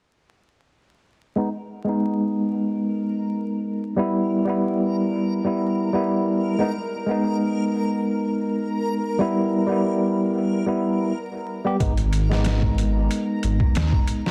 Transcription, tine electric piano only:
1.36 G#3 B3 D#4
1.84 G#3 B3
1.89 D#4
3.97 G3 B3 E4
4.45 G3 B3
4.50 E4
5.44 G3 B3 E4
5.93 G3 B3 E4
6.59 G#3 B3 D#4
7.06 G#3 B3
7.11 D#4
9.19 G3 B3 E4
9.67 G3 B3
9.72 E4
10.66 G3 B3 E4
11.64 G3 B3 G4
11.80 G#3 B3 D#4
12.29 G#3 B3
12.34 D#4

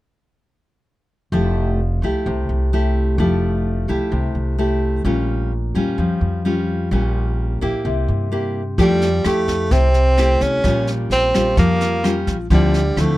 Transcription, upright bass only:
1.32 F1
2.02 C2
2.26 C2
2.49 C2
3.18 F1
3.88 C2
4.12 C2
4.35 C2
5.05 A#1
5.75 F2
5.98 F2
6.21 F2
6.91 A#1
7.62 A#1
7.85 C2
8.08 G2
8.78 F2
9.25 F2
9.71 C2
10.41 C2
10.64 A#1
11.10 A#1
11.57 F2
12.27 A#1
12.50 D2
12.96 D2

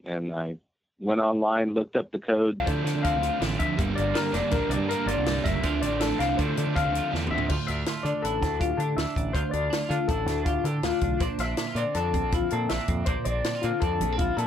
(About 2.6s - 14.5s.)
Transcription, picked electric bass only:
2.68 D3
2.85 D3
2.96 D3
3.14 D2
3.41 A1
3.79 G1
3.98 G1
4.33 F1
4.53 A#1
4.69 C2
4.78 G2
5.06 G1
5.17 C2
5.46 G1
5.54 C#2
5.64 D2
5.83 A1
6.19 C2
6.39 D3
6.58 D3
6.67 D3
6.85 D2
7.14 E2
7.31 D2
7.50 D2
7.69 D2
8.05 D3
8.24 A1
8.42 D2
8.78 D3
8.97 D2
9.16 A1
9.35 D2
9.53 D2
9.90 D3
10.09 A1
10.26 D2
10.64 D3
10.83 D2
11.02 B1
11.20 A#1
11.38 A#1
11.75 A#2
11.95 F2
12.14 A#1
12.53 A#2
12.71 A#1
12.88 F2
13.08 A#1
13.26 A#1
13.64 A#2
13.82 F2
14.00 A#1
14.37 A#2

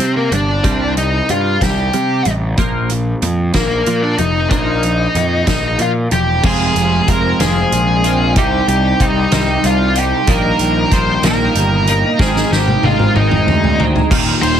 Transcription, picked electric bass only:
0.00 C3
0.31 G1
0.64 C2
1.29 G2
1.61 C2
1.93 C3
2.26 A1
2.58 A#1
3.22 F2
3.54 A#1
3.86 A#2
4.18 F1
4.51 A#1
5.14 F2
5.47 A#1
5.79 A#2
6.11 E1
6.44 F1
6.75 F1
7.08 F1
7.39 F1
7.72 A#1
8.36 C2
8.68 C2
9.00 C2
9.32 C2
9.63 C2
10.27 A#1
10.59 A#1
10.91 A#1
11.22 A#1
11.55 G1
12.19 G#1
12.51 G#1
12.83 G#1
13.14 G#1
13.46 D2
14.11 D#1
14.42 D#1

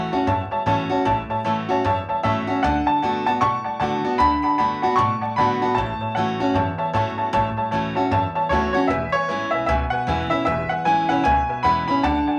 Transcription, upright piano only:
Already playing: F#5
2.23 E5
2.63 F#5
2.87 A5
3.26 A5
3.41 C#6
3.80 A5
4.18 B5
4.43 B5
4.58 B5
4.96 C#6
5.36 B5
5.75 A5
6.15 F#5
8.49 C#5
8.73 C#5
8.87 E5
9.12 C#5
9.51 E5
9.66 E5
9.90 F#5
10.30 E5
10.45 E5
10.69 F#5
10.85 G#5
11.09 F#5
11.24 G#5
11.63 B5
11.88 B5
12.03 A5

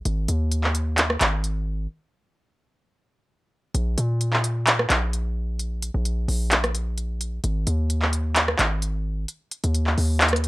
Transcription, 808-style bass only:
0.05 G#1
0.28 D#2
1.21 G#1
3.75 A#1
3.98 A#2
4.90 A#1
5.94 A#1
6.28 A#1
7.44 G#1
7.67 D#2
8.59 G#1
9.64 D#2
9.98 D#2

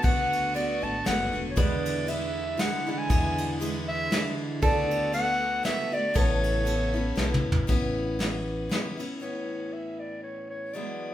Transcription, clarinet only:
0.04 F#5
0.55 D5
0.83 A5
1.07 F#5
1.51 C#5
1.60 D5
2.09 E5
2.60 F#5
2.92 F#5
2.98 G#5
3.88 E5
4.63 D5
5.14 F#5
5.65 E5
5.93 D5
6.17 C#5
9.21 C#5
9.73 E5
10.00 D5
10.23 C#5
10.50 C#5
10.73 D5

